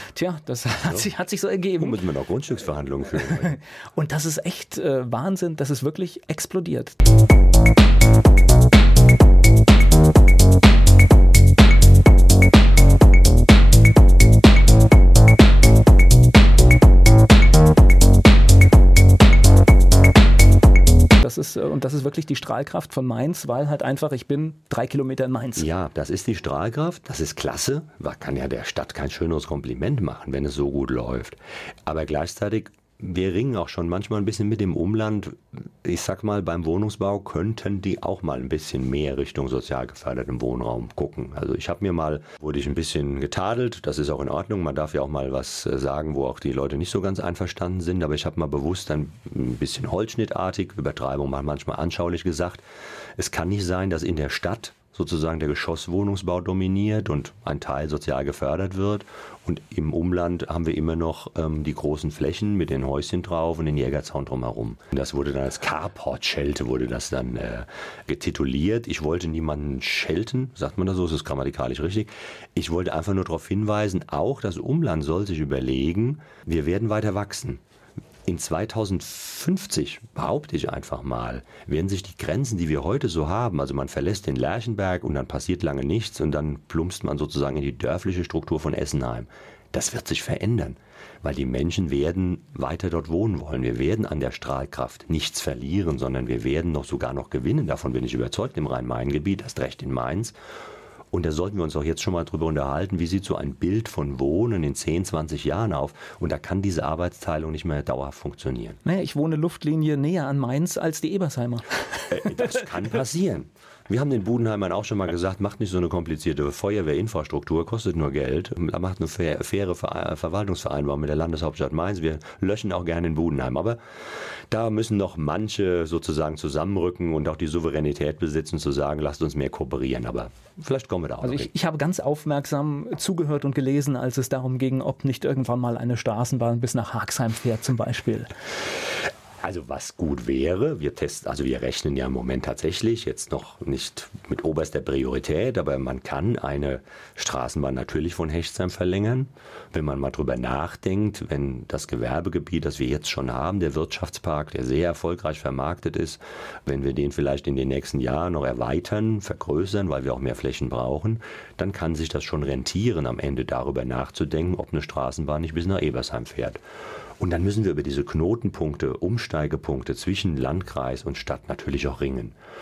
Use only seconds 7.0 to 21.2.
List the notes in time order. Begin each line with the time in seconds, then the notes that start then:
7.06 A1, closed hi-hat, shaker
7.18 shaker
7.30 kick, claves, shaker
7.54 A1, closed hi-hat, shaker
7.66 claves, shaker
7.77 kick, snare, shaker
8.01 A1, closed hi-hat, claves, shaker
8.14 shaker
8.25 kick, shaker
8.38 claves, shaker
8.49 B1, closed hi-hat, shaker
8.61 shaker
8.73 kick, snare, claves, shaker
8.97 B1, closed hi-hat, shaker
9.09 claves, shaker
9.20 kick, shaker
9.44 A1, closed hi-hat, claves, shaker
9.57 shaker
9.68 kick, snare, closed hi-hat, shaker
9.80 claves, shaker
9.92 D#2, closed hi-hat, shaker
10.04 shaker
10.16 kick, shaker
10.28 claves, shaker
10.39 F#1, closed hi-hat, shaker
10.52 shaker
10.63 kick, snare, claves, shaker
10.87 F#1, closed hi-hat, shaker
10.99 claves, shaker
11.11 kick, shaker
11.35 F#1, closed hi-hat, claves, shaker
11.47 shaker
11.58 kick, snare, shaker
11.71 claves
11.82 F#1, closed hi-hat, shaker
11.95 shaker
12.06 kick, claves, shaker
12.18 shaker
12.30 F#1, closed hi-hat, shaker
12.42 claves, shaker
12.54 kick, snare, shaker
12.77 F#1, closed hi-hat, claves, shaker
12.90 shaker
13.01 kick, shaker
13.14 claves
13.25 E1, closed hi-hat, shaker
13.37 shaker
13.49 kick, snare, closed hi-hat, claves, shaker
13.73 A1, closed hi-hat, shaker
13.85 claves, shaker
13.96 kick, shaker
14.09 shaker
14.20 A1, closed hi-hat, claves, shaker
14.33 shaker
14.44 kick, snare, shaker
14.56 claves
14.68 A1, closed hi-hat, shaker
14.80 shaker
14.92 kick, claves, shaker
15.16 A1, closed hi-hat, shaker
15.28 claves, shaker
15.39 kick, snare, shaker
15.63 A1, closed hi-hat, claves, shaker
15.76 shaker
15.87 kick, shaker
15.99 claves, shaker
16.11 B1, closed hi-hat, shaker
16.23 shaker
16.35 kick, snare, claves, shaker
16.58 B1, closed hi-hat, shaker
16.71 claves, shaker
16.82 kick, shaker
17.06 A1, closed hi-hat, claves, shaker
17.18 shaker
17.30 kick, snare, closed hi-hat, shaker
17.42 claves
17.54 D#2, closed hi-hat, shaker
17.66 shaker
17.77 kick, shaker
17.90 claves, shaker
18.01 F#1, closed hi-hat, shaker
18.14 shaker
18.25 kick, snare, claves, shaker
18.49 F#1, closed hi-hat, shaker
18.61 claves, shaker
18.73 kick, shaker
18.97 F#1, closed hi-hat, claves, shaker
19.09 shaker
19.20 kick, snare, shaker
19.33 claves
19.44 F#1, closed hi-hat, shaker
19.57 shaker
19.68 kick, claves, shaker
19.80 shaker
19.92 F#1, closed hi-hat, shaker
20.04 claves, shaker
20.16 kick, snare, shaker
20.39 F#1, closed hi-hat, claves, shaker
20.52 shaker
20.63 kick, shaker
20.76 claves
20.87 E1, closed hi-hat, shaker
20.99 shaker
21.11 kick, snare, closed hi-hat, claves, shaker